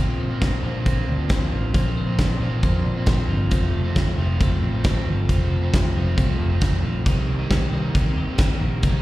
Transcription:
Already playing: A#1 D3 F3 A#3 C4
0.00 C4 F4
0.20 C4
0.29 A#2 D3 A#3 C4 F4
0.41 D4, kick, snare, closed hi-hat
0.62 A#1 D3 F3 A#3 C4 F4
0.85 D3 A#3 C4 F4, kick, closed hi-hat
1.08 D2 D4
1.18 A#3 C4 F4
1.30 C4, kick, snare, closed hi-hat
1.40 A#3 C4 F4
1.52 A1 F3
1.74 A#1 D3 F3 A#3 C4 F4, kick, closed hi-hat
1.97 C4
2.07 A#2 D3 A#3 C4 F4
2.19 D4, kick, snare, closed hi-hat
2.40 A#1 D3 F3 A#3 C4 F4
2.62 F2 D3 A#3 C4 F4, kick, closed hi-hat
2.85 A#1 D4
2.95 A#3 C4 F4
3.06 C4, kick, snare, closed hi-hat
3.17 A#3 C4 F4
3.29 G1 F3
3.50 F1 F3 A3 C4 F4, kick, closed hi-hat
3.73 A3
3.84 F3 A3 C4 F4
3.96 C4, kick, snare, closed hi-hat
4.17 F1 F3 A3 C4 F4
4.40 F3 A3 C4 F4, kick, closed hi-hat
4.62 A1 C4
4.73 A3 C4 F4
4.84 A3, kick, snare, closed hi-hat
4.95 A3 C4 F4
5.07 G1 F3
5.28 F1 F3 A3 C4 F4, kick, closed hi-hat
5.51 A3
5.61 F3 A3 C4 F4
5.73 C4, kick, snare, closed hi-hat
5.95 F1 F3 A3 C4 F4
6.17 C2 F3 A3 C4 F4, kick, closed hi-hat
6.40 F1 C4
6.49 A3 C4 F4
6.61 A3, kick, snare, closed hi-hat
6.72 A3 C4 F4
6.83 A#1 F3
7.05 C2 C3 D#3 G3 A#3 D#4, kick, closed hi-hat
7.29 C4
7.39 C3 G3 A#3 D#4
7.51 G4, kick, snare, closed hi-hat
7.72 C2 C3 G3 A#3 D#4
7.94 C3 G3 A#3 C4 D#4, kick, closed hi-hat
8.17 D#2 G4
8.28 G3 A#3 D#4
8.38 C4, kick, snare, closed hi-hat
8.49 G3 A#3 D#4
8.61 A#1 A#3
8.83 C2 C3 D#3 G3 A#3 D#4, kick, closed hi-hat

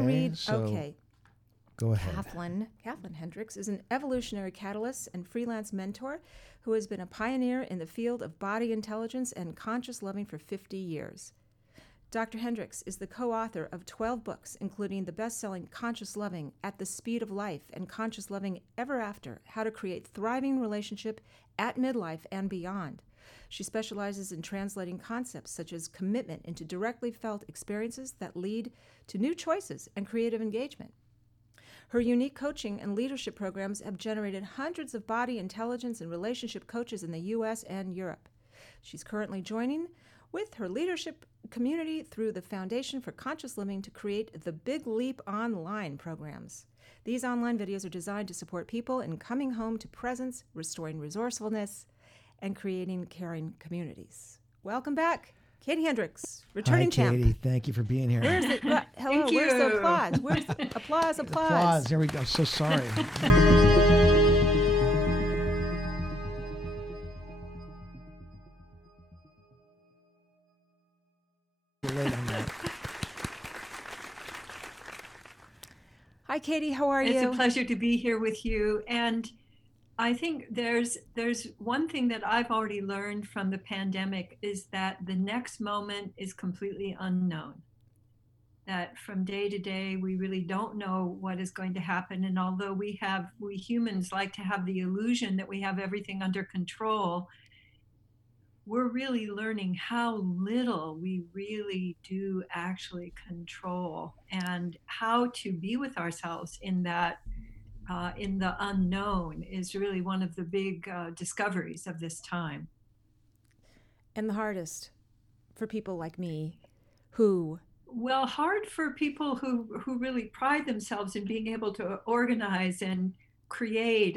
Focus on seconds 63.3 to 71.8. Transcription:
Already playing: F1 F3 D#4 G#4 D#5
63.37 D#3
63.50 F2
63.64 G#2
63.77 F3
63.90 F2
64.03 F2
64.16 F3
64.29 F2
64.42 F2
64.55 D#3
64.68 G#2
64.81 C3
64.94 D#3
65.07 F2
65.20 G#2
65.33 F3
65.46 F2
65.59 F2
65.72 F3
65.85 F2
65.99 F2
66.12 D#3
66.25 G#2
66.38 C3
66.51 D#3
66.64 F2
66.77 G#2
66.90 F3
67.03 F2
67.16 F2
67.29 F3
67.42 F2
67.55 F2
67.68 D#3
67.81 G#2
67.94 C3
68.07 D#3
68.21 F2
68.33 G#2
68.46 F3
68.60 F2
68.73 F2
68.85 F3
68.98 F2
69.11 F2
69.25 D#3
69.38 G#2
69.51 C3

